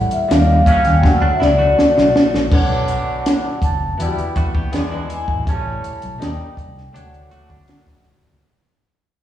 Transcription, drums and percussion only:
0.11 closed hi-hat
0.31 snare, closed hi-hat
0.66 kick, closed hi-hat
0.85 snare, closed hi-hat
1.03 kick, snare
1.42 snare
1.79 snare
1.98 snare
2.16 snare
2.34 snare
2.52 kick, crash
2.88 closed hi-hat
3.26 snare, closed hi-hat
3.62 kick, closed hi-hat
4.00 closed hi-hat
4.18 closed hi-hat
4.36 kick, closed hi-hat
4.55 kick
4.73 snare, closed hi-hat
5.10 closed hi-hat
5.28 kick
5.47 kick, closed hi-hat
5.84 closed hi-hat
6.02 closed hi-hat
6.22 snare, closed hi-hat
6.57 kick, closed hi-hat
6.77 snare
6.96 closed hi-hat
7.14 closed hi-hat
7.31 closed hi-hat
7.50 kick
7.68 snare, closed hi-hat
7.87 kick
8.04 closed hi-hat
8.23 kick

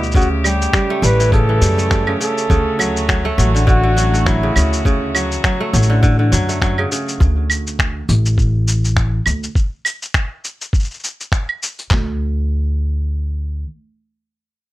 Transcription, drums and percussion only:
0.03 cabasa
0.12 kick, cabasa
0.16 cabasa
0.21 cabasa
0.44 cabasa, claves
0.62 cabasa
0.73 finger snap, kick, cabasa
1.03 cabasa
1.20 cabasa
1.32 kick, cabasa
1.62 cabasa
1.79 cabasa
1.91 finger snap, kick, cabasa
2.07 claves
2.21 cabasa
2.38 cabasa
2.50 kick, cabasa
2.80 cabasa, claves
2.97 cabasa
3.09 finger snap, kick, cabasa
3.39 cabasa
3.56 cabasa
3.68 kick, cabasa
3.98 cabasa
4.15 cabasa
4.26 finger snap, kick, cabasa
4.56 cabasa, claves
4.73 cabasa
4.85 kick, cabasa
5.15 cabasa, claves
5.32 cabasa
5.44 finger snap, kick, cabasa
5.74 cabasa
5.82 cabasa
6.03 kick, cabasa
6.33 cabasa
6.49 cabasa
6.62 finger snap, kick, cabasa
6.78 claves
6.92 cabasa
7.09 cabasa
7.20 kick, cabasa
7.50 cabasa, claves
7.67 cabasa
7.79 finger snap, kick, cabasa
8.09 cabasa
8.26 cabasa
8.38 kick, cabasa
8.68 cabasa
8.85 cabasa
8.97 finger snap, kick, cabasa
9.26 cabasa, claves
9.43 cabasa
9.55 kick, cabasa
9.85 cabasa, claves
10.02 cabasa
10.14 finger snap, kick, cabasa
10.45 cabasa
10.61 cabasa
10.73 kick, cabasa
10.80 cabasa
10.84 cabasa
10.91 cabasa
10.94 cabasa
10.99 cabasa
11.04 cabasa
11.21 cabasa
11.32 finger snap, kick, cabasa
11.49 claves
11.63 cabasa
11.79 cabasa
11.91 kick, clap, floor tom

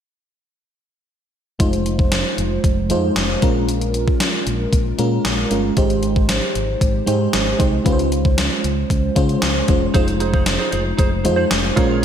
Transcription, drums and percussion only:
1.60 kick, closed hi-hat
1.73 closed hi-hat
1.86 closed hi-hat
1.99 kick
2.12 snare, closed hi-hat
2.38 closed hi-hat
2.64 kick, closed hi-hat
2.90 closed hi-hat
3.16 snare, closed hi-hat
3.42 kick, closed hi-hat
3.69 closed hi-hat
3.81 closed hi-hat
3.94 closed hi-hat
4.08 kick
4.20 snare, closed hi-hat
4.47 closed hi-hat
4.73 kick, closed hi-hat
4.99 closed hi-hat
5.25 snare, closed hi-hat
5.51 closed hi-hat
5.77 kick, closed hi-hat
5.90 closed hi-hat
6.03 closed hi-hat
6.16 kick
6.29 snare, closed hi-hat
6.55 closed hi-hat
6.81 kick, closed hi-hat
7.07 closed hi-hat
7.33 snare, closed hi-hat
7.60 kick, closed hi-hat
7.86 kick, closed hi-hat
7.99 closed hi-hat
8.12 closed hi-hat
8.25 kick
8.38 snare, closed hi-hat
8.64 closed hi-hat
8.90 kick, closed hi-hat
9.16 kick, closed hi-hat
9.29 closed hi-hat
9.42 snare, closed hi-hat
9.68 kick, closed hi-hat
9.95 kick, closed hi-hat
10.08 closed hi-hat
10.20 closed hi-hat
10.34 kick
10.46 snare, closed hi-hat
10.72 closed hi-hat
10.99 kick, closed hi-hat
11.25 closed hi-hat
11.51 snare, closed hi-hat
11.77 kick, closed hi-hat

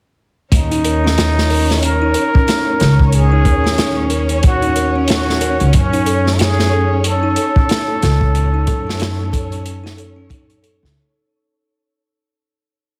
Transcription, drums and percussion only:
0.52 kick, closed hi-hat
0.72 closed hi-hat
0.85 closed hi-hat
1.06 snare
1.18 snare, closed hi-hat
1.38 snare
1.50 open hi-hat
1.71 snare
1.83 closed hi-hat
2.14 closed hi-hat
2.35 kick
2.48 snare, closed hi-hat
2.80 snare, closed hi-hat
2.99 kick
3.12 closed hi-hat
3.45 kick, closed hi-hat
3.66 snare
3.78 snare, closed hi-hat
4.10 closed hi-hat
4.29 closed hi-hat
4.43 kick, closed hi-hat
4.62 closed hi-hat
4.76 closed hi-hat
5.08 snare, closed hi-hat
5.30 snare
5.41 closed hi-hat
5.60 closed hi-hat
5.73 kick, closed hi-hat
5.93 closed hi-hat
6.06 closed hi-hat
6.27 snare
6.39 snare, closed hi-hat
6.59 snare
7.04 closed hi-hat
7.36 closed hi-hat
7.56 kick
7.69 snare, closed hi-hat
8.02 snare, closed hi-hat
8.21 kick
8.35 closed hi-hat
8.67 kick, closed hi-hat
8.89 snare
9.00 snare, closed hi-hat
9.33 kick, closed hi-hat
9.52 closed hi-hat
9.66 closed hi-hat
9.86 snare
9.98 closed hi-hat
10.30 kick, closed hi-hat
10.50 closed hi-hat
10.64 closed hi-hat
10.85 snare

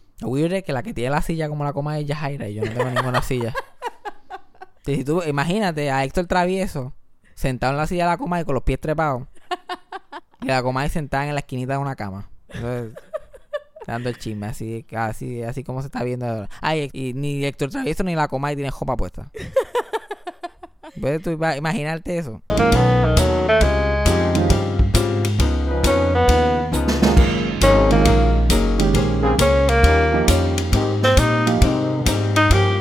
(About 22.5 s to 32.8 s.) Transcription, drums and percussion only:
22.57 ride
22.72 kick, ride
23.16 kick, hi-hat pedal, ride
23.61 kick, ride
24.05 kick, hi-hat pedal, ride
24.35 ride
24.50 kick, ride
24.79 kick
24.94 kick, hi-hat pedal, ride
25.24 ride
25.39 kick, ride
25.84 kick, hi-hat pedal, ride
26.28 kick, ride
26.73 hi-hat pedal
26.87 snare
27.02 snare
27.17 kick, crash
27.61 kick, hi-hat pedal, ride
27.90 ride
28.05 kick, ride
28.50 kick, hi-hat pedal, ride
28.79 ride
28.94 kick, ride
29.39 kick, hi-hat pedal, ride
29.69 ride
29.84 kick, ride
30.28 kick, hi-hat pedal, ride
30.58 ride
30.73 kick, ride
31.03 snare
31.17 kick, hi-hat pedal, ride
31.47 ride
31.62 kick, ride
32.06 kick, hi-hat pedal, ride
32.36 ride
32.50 kick, ride

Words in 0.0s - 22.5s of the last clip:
Lo weird es que la que tiene la silla como la coma es Yajaira y yo no tengo ninguna silla. Si tú, imagínate a Héctor Travieso sentado en la silla de la coma y con los pies trepados. Y la coma sentada en la esquinita de una cama. Entonces, dando el chisme, así, así, así como se está viendo ahora. Ay, y ni Héctor Travieso ni la coma tiene jopa puesta. Puedes tú ima- imaginarte eso.